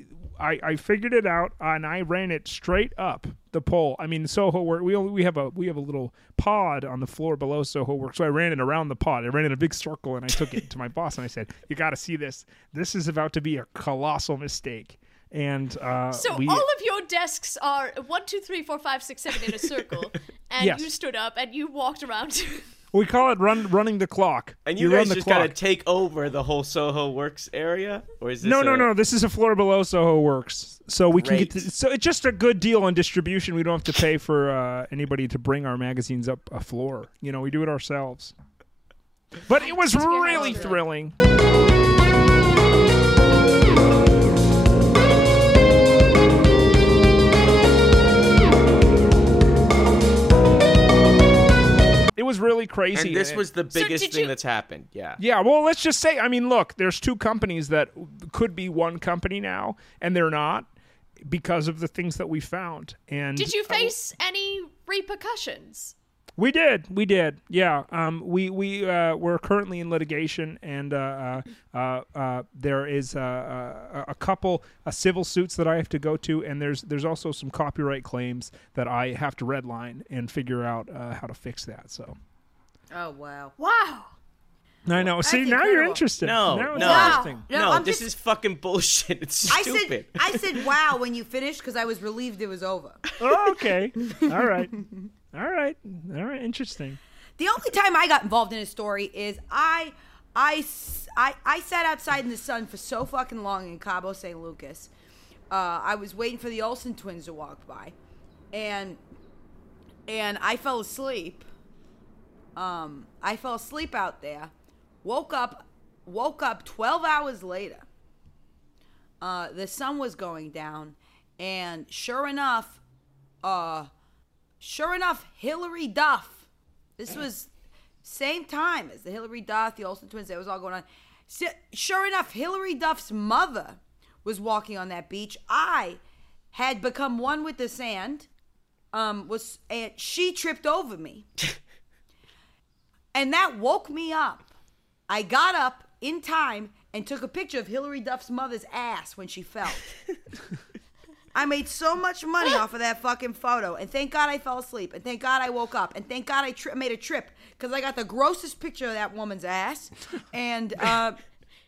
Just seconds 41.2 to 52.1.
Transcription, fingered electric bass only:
41.24 B1
41.40 B1
41.69 B1
41.98 B1
42.28 B1
42.58 B1
42.88 B1
43.17 A#1
43.62 A#1
43.77 A#1
44.07 A#1
44.36 A#1
44.66 A#1
44.96 A#1
45.25 A#1
45.55 C2
46.00 C2
46.14 C2
46.44 C2
46.74 C2
47.03 C2
47.33 C2
47.63 C#2
48.38 C#2
48.52 C#2
48.82 C#2
49.12 C#2
49.41 C#2
49.71 C#2
50.01 C#2
50.30 B1
50.75 B1
50.90 B1
51.19 B1
51.49 B1
51.79 B1

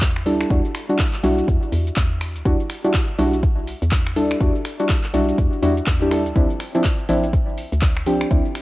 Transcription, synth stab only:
0.26 G3 D4 E4 A4
0.50 G3 D4 E4 F#4
0.89 G3 D4 E4 F#4
1.23 G3 D4 E4 F#4
2.45 G3 D4 E4 F#4
2.84 G3 D4 E4 F#4
3.18 G3 D4 E4 F#4
4.16 G3 D4 E4 A4
4.40 G3 D4 E4 F#4
4.80 G3 D4 E4 F#4
5.14 G3 D4 E4 F#4
5.62 G3 D4 E4 F#4
6.02 G3 D4 E4 G4
6.11 G3 D4 E4 A4
6.36 F3 C4 D4 E4
6.75 F3 C4 D4 E4
7.09 F3 C4 D4 E4
8.06 F3 C4 D4 G4
8.31 F3 C4 D4 E4

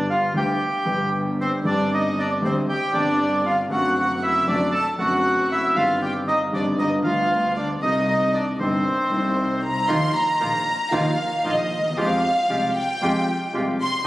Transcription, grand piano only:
Already playing: G1 G2 D3 G3 B3 G4
0.33 D2 D3 G3 B3 G4
0.84 G1 G2 D3 G3 B3 G4
1.63 G1 G2 D3 G3 C4
1.67 G4
2.42 D2 D3 G3 C4 G4
2.92 G1 G2 D3 G3 C4 G4
3.68 F#2 D3 F#3 A3 C4 F#4
4.48 F#2 D3 F#3 A3 C4 F#4
4.96 F#2 D3 F#3 A3 C4
5.01 F#4
5.74 G1 G2 D#3 G3 C4 G4
6.52 G1 G2 D#3 G3 C4 G4
6.77 G1 G2 D3 G3 B3 F4
7.01 D2 D3 G3 B3
7.06 F4
7.81 C2 C3 G3 A#3 D#4
8.59 G1 G2 C3 G3 A#3 D#4
9.09 C2 C3 G3 A#3 D#4
9.89 D#2 D#3 F3 A#3 F4
10.41 A#1 A#2 D#3 F3 A#3 F4
10.91 D#2 D#3 F3 A#3 F4
11.44 A#1 A#2 D#3 F3 A#3 F4
11.79 D2
11.84 D#2
11.91 E2
11.97 F2 F3 G#3 C4 G4
12.49 C2 C3 F3 G#3 C4 G4
13.02 F2 F3 G#3 C4 G4
13.53 C2 C3 F3 G#3 C4 G4

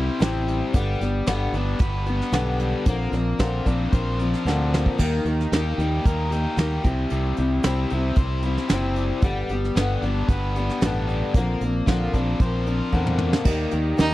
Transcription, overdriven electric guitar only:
Already playing: C4 E4 C5
0.22 C4
0.48 G3
0.75 G3
1.27 B3
1.54 D4
1.80 B4
2.07 B3
2.33 D4
2.60 G3
2.87 A#3
3.40 F4
3.66 D4
3.92 C5
4.19 F4
4.47 D4
4.73 A#3
5.00 D#3
5.53 G4
5.80 G3
6.05 A#4
6.32 G4
6.58 G3
6.84 C3
7.11 C3
7.64 E4
7.91 C4
8.17 C5
8.43 E4
8.70 C4
8.97 G3
9.23 G3
9.75 B3
10.01 D4
10.28 B4
10.54 B3
10.82 D4
11.07 G3
11.35 A#3
11.86 F4
12.13 D4
12.41 C5
12.68 F4
12.94 D4
13.21 A#3
13.46 D#3
14.00 G4

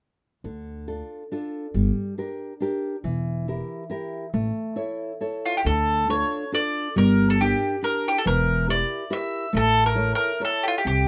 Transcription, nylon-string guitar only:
0.44 D3
0.88 D4 F4 A4
1.32 D4 F4 A4
1.74 G3
2.18 D4 G4 A#4
2.60 D4 G4 A#4
3.04 E3
3.48 E4 G4 A#4
3.90 E4 G4 A#4
4.34 A3
4.76 E4 A4 C#5
5.20 E4 A4 C#5
5.65 D3
6.08 D4 F4 A4
6.52 D4 F4 A4
6.96 G3
7.41 D4 G4 A#4
7.82 D4 G4 A#4
8.25 E3
8.68 E4 G4 A#4
9.10 E4 G4 A#4
9.53 A3
9.95 E4 A4 C#5
10.40 E4 A4 C#5
10.85 C4

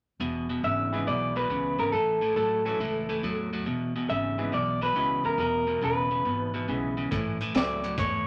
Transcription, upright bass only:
0.20 E1
0.63 G#1
1.07 B1
1.50 C#2
1.78 G#1
1.93 A1
2.36 A1
2.79 C#2
3.23 E2
3.66 E1
4.10 G#1
4.53 B1
4.96 C#2
5.24 C#2
5.38 E1
5.81 E1
6.25 G#1
6.69 B1
7.12 A1
7.54 C#2
7.98 E2

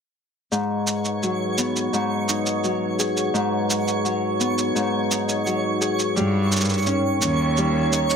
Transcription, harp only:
0.52 G#2
1.23 F#3
1.58 B3
1.93 G#2
2.28 D#4
2.64 F#3
2.99 G#4
3.34 G#2
4.05 F#3
4.40 B3
4.75 G#2
5.11 D#4
5.46 F#3
5.81 G#4
6.16 G3
6.87 C#4
7.22 C#4
7.58 G3
7.93 D#4

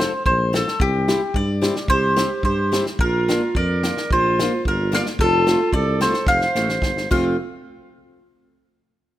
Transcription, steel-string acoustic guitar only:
0.00 C4 F4 A4
0.53 C4 F4 A4
1.08 C4 E4 G4
1.62 C4 E4 G4
2.16 C4 E4 G4
2.72 C4 E4 G4
3.28 A#3 D4 F4
3.84 A#3 D4 F4
4.40 A#3 D4 F4
4.92 A#3 D4 F4
5.47 A3 C4 F4
6.01 A3 C4 F4
6.56 A3 C4 F4
7.11 A3 C4 F4

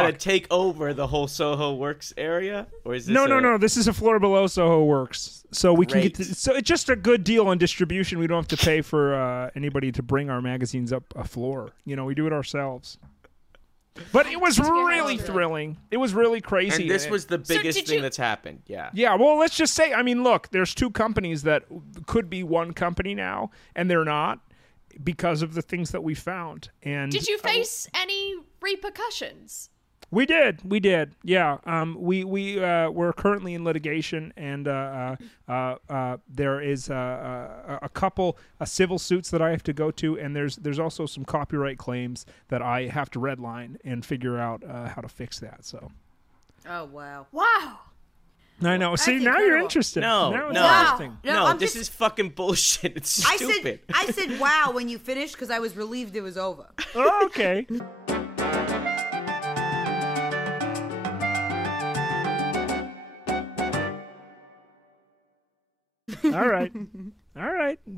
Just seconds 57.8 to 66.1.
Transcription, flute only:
58.85 F5
59.12 G5
59.26 A5
59.41 G5
59.55 A5
59.84 G5
60.15 F#5
60.32 D5
61.21 F5
61.51 G5
61.65 A5
61.81 G5
61.95 A5
62.25 G5
62.54 F#5
62.69 F#5
63.29 F#5
63.59 F#5
63.73 D5

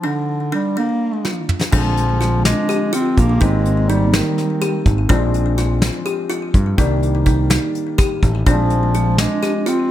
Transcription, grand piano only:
1.73 D3 F3 G#3 C4
3.41 D#3 A#3 C4 G4
5.10 F3 G#3 C4 D4
6.78 D#3 G3 A#3 D4
8.47 F3 G#3 C4 D4

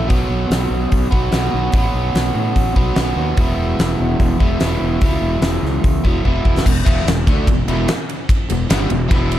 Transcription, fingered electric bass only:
0.10 B1
0.29 B1
0.50 B1
0.70 B1
0.91 B1
1.12 B1
1.33 B1
1.54 B1
1.73 A1
1.94 B1
2.14 B1
2.35 A2
2.56 A1
2.76 B1
2.97 B1
3.16 D#2
3.38 E1
3.57 E1
3.79 E1
4.00 E1
4.20 E1
4.41 E1
4.61 E1
4.82 E1
5.02 C#2
5.21 E1
5.41 E1
5.63 C#2
5.84 C#2
6.04 E1
6.26 E1
6.45 E1
6.66 E1
6.87 E1
7.05 E1
7.27 D2
7.47 E1
7.67 E1
8.50 E1
8.70 G1
8.91 E1
9.11 E1

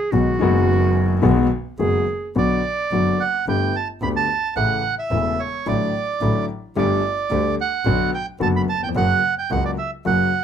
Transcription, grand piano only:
0.12 B1 B2 D#3 G#3 B3 F#4
0.39 F#1 F#2 D#3 G#3 B3 F#4
1.22 B1 B2 D#3 G#3 B3 F#4
1.79 F#1 F#2 D#3 G#3 B3 F#4
2.36 B1 B2 D3 F#3 B3 F#4
2.92 F#1 F#2 D3 F#3 B3 F#4
3.48 G1 G2 D3 A3 B3 G4
4.02 D2 D3 A3 B3 G4
4.56 A1 A2 C#3 E3 A3 E4
5.11 E1 E2 C#3 E3 A3 E4
5.66 A1 A2 D3 F#3 A3 E4
6.21 A1 A2 D3 F#3 A3 E4
6.76 G1 G2 D3 G3 A3 G4
7.31 D2 D3 G3 A3 G4
7.86 B1 B2 D3 F#3 B3 F#4
8.40 F#1 F#2 D3 F#3 B3 F#4
8.75 D#2
8.83 E2
8.89 F2
8.96 F#2 C#3 F#3 A#3 F#4
9.51 C#2 C#3 F#3 A#3 F#4
10.05 F#2 C#3 F#3 A#3 F#4

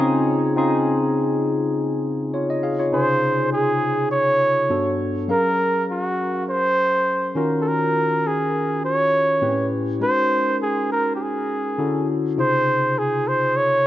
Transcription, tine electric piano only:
Already playing: C#3 C4 D#4 F4 G#4
0.56 C#3 C4 D#4 F4 G#4
2.34 F4 C#5
2.50 D#5
2.63 G#4 F5
2.79 F4 C#5
2.92 C3 C#3 D#4 F4 G#4
4.70 G2 B3 D4 F#4 A4
5.28 F#3 C#4 G#4 A#4 F5
7.35 D#3 C#4 F4 F#4 A#4
9.41 A2 C4 E4 G4 B4
9.48 C#4
10.00 G#3 C#4 D#4 F#4 A#4
11.78 D3 C#4 E4 F#4 A4
12.37 C3 C#3 D#4 F4 G#4

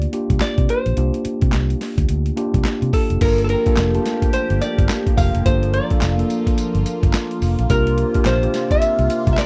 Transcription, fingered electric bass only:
0.30 C2
0.58 C3
0.86 A#1
0.97 C2
1.25 muted fingered electric bass stroke
1.42 C3
1.53 C2
1.98 D2
2.09 D2
2.54 C2
2.82 C3
3.10 F1
3.21 G1
3.77 F1
4.50 G1
4.78 G1
5.17 F1
5.35 F1
5.46 G1
6.02 F1
6.75 G1
7.03 G1
7.42 F1
7.59 A#1
7.70 C2
8.26 A#1
8.99 C2
9.27 C2

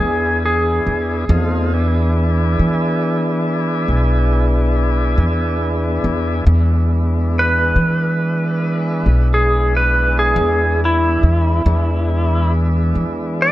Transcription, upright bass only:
0.00 E2
0.87 E2
1.29 E2
2.59 E3
3.88 B1
5.18 E2
6.04 E2
6.47 E2
7.76 E3
9.06 B1
10.36 E2
11.23 E2
11.66 E2
12.95 E3

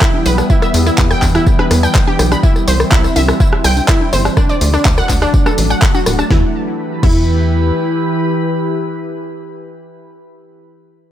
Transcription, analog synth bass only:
0.26 B1
0.74 E2
0.98 E2
1.22 E2
1.71 E2
2.19 B1
2.68 C2
2.92 C2
3.16 C2
3.64 C2
4.13 G1
4.61 D2
4.85 D2
5.10 D2
5.58 A1
6.06 D1
6.30 E2
7.03 E2

